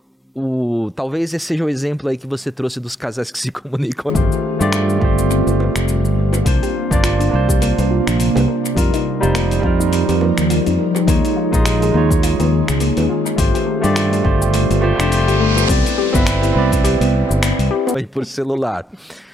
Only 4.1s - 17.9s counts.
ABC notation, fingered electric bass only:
X:1
M:4/4
L:1/16
Q:"Swing 16ths" 1/4=104
K:Gdor
V:1 name="Fingered electric bass" clef=bass
G,,, z2 G,,3 G,,,3 G,,,2 F,,,2 G,,,3 | C,, z2 G,,,3 C,,3 C,,2 B,,,2 C,, z2 | F,, z2 F,,,3 F,,3 F,,2 _E,,2 F,, z2 | _E,, z2 B,,,3 E,,3 E,,2 _D,,2 E,, z2 |
G,,, z2 G,,3 G,,,3 G,,,2 F,,,2 G,,,3 | [K:C] C,, z2 G,,,3 C,,3 C,,2 G,,,2 C,, z2 |]